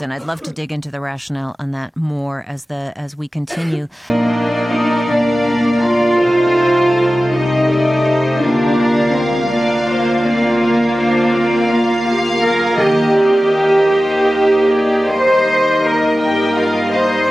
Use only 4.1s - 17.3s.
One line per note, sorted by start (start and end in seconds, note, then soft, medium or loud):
4.10 5.04 A#1 medium
4.10 6.23 A#2 medium
4.10 4.68 A#3 medium
4.10 5.05 A#3 medium
4.10 6.23 A#3 medium
4.10 5.04 D4 medium
4.10 5.05 D4 medium
4.10 5.44 A#4 medium
4.10 6.16 A#4 medium
4.10 6.16 D5 medium
4.10 5.03 D#5 medium
4.33 5.82 D4 medium
4.70 5.07 D#4 medium
4.70 6.23 F4 soft
5.07 6.20 D2 medium
5.07 6.18 A#3 medium
5.07 6.20 A#3 medium
5.07 6.18 D4 medium
5.07 5.82 D4 medium
5.07 6.23 D5 medium
5.07 7.28 F5 medium
5.45 6.23 A#4 soft
5.82 6.23 D4 medium
5.82 7.31 F4 loud
6.19 8.41 C2 medium
6.19 8.45 C3 medium
6.19 7.29 A3 medium
6.19 7.28 C4 medium
6.19 7.29 D#4 medium
6.19 7.31 A4 medium
6.19 7.31 C5 medium
6.59 8.04 C4 medium
6.96 8.45 D#4 medium
7.30 8.39 A3 medium
7.30 7.67 C4 medium
7.30 8.39 D#4 medium
7.30 8.42 D#4 medium
7.30 9.49 G4 medium
7.30 8.45 C5 medium
7.30 7.67 D#5 medium
7.30 8.42 D#5 medium
7.67 8.04 A3 medium
7.67 8.45 A4 medium
7.67 8.05 D5 medium
8.05 8.41 A3 medium
8.05 8.45 C4 medium
8.05 8.42 C5 medium
8.40 12.77 D2 medium
8.40 10.60 D3 medium
8.40 9.47 A#3 medium
8.40 9.49 A#3 medium
8.40 9.11 D4 medium
8.40 9.47 F4 medium
8.40 9.49 A#4 medium
8.40 10.59 F5 medium
8.78 10.23 A#3 medium
9.13 9.31 C4 medium
9.13 9.86 F4 medium
9.31 9.49 G#3 medium
9.48 12.73 A#3 medium
9.48 12.41 A#3 loud
9.48 9.86 D4 medium
9.48 12.73 F4 medium
9.48 11.63 F4 medium
9.48 11.67 A#4 medium
9.48 9.86 D5 medium
9.87 10.23 D4 medium
9.87 11.31 F4 medium
9.87 10.24 C5 medium
10.23 12.40 A#3 medium
10.23 10.61 C4 medium
10.23 10.60 D5 medium
10.60 12.81 D3 medium
10.60 10.96 A#3 medium
10.60 10.96 A#4 medium
10.60 12.74 F5 medium
10.96 11.30 D4 medium
10.96 12.81 D4 medium
10.96 11.32 C5 medium
11.32 11.67 C4 medium
11.32 12.03 F4 medium
11.32 11.68 D5 medium
11.67 12.77 A#3 medium
11.67 12.03 F4 medium
11.67 13.48 A#4 medium
11.67 12.78 F5 medium
12.04 12.81 F4 medium
12.04 12.42 G4 medium
12.41 15.06 A#3 medium
12.41 12.77 G#4 medium
12.41 12.77 A#4 medium
12.77 16.15 D#2 medium
12.77 13.81 D#3 medium
12.77 16.68 D#3 medium
12.77 17.12 A#3 medium
12.77 13.13 A#3 medium
12.77 17.12 D#4 medium
12.77 15.06 G4 loud
12.77 13.86 A#4 medium
12.77 13.13 D#5 medium
12.77 15.06 D#5 medium
13.14 13.48 C4 medium
13.14 14.65 D#4 medium
13.14 13.49 D5 medium
13.49 13.85 A#3 medium
13.49 14.24 A#4 medium
13.49 13.85 C5 medium
13.86 15.04 A#3 medium
13.86 14.24 A#4 medium
13.86 14.24 C5 medium
13.86 16.19 D#5 medium
14.24 14.65 A#4 medium
14.24 15.82 A#4 soft
14.24 14.65 C5 medium
14.65 15.44 D#4 medium
14.65 15.05 G#4 medium
14.65 15.07 D5 medium
15.06 16.18 G3 medium
15.06 17.30 A#3 medium
15.06 16.18 G4 medium
15.06 15.82 C5 loud
15.06 16.20 D#5 medium
15.06 17.26 D#5 medium
15.45 16.92 D#4 medium
15.83 16.93 A#4 medium
15.83 16.57 A#4 medium
16.19 17.30 G2 medium
16.19 17.27 G3 medium
16.19 16.56 G4 medium
16.19 17.30 D#5 medium
16.19 16.55 G5 medium
16.55 16.93 F4 medium
16.55 17.30 A#4 medium
16.55 16.92 F5 medium
16.93 17.29 D#4 medium
16.93 17.30 D#4 medium
16.93 17.29 C5 medium
16.93 17.30 D#5 medium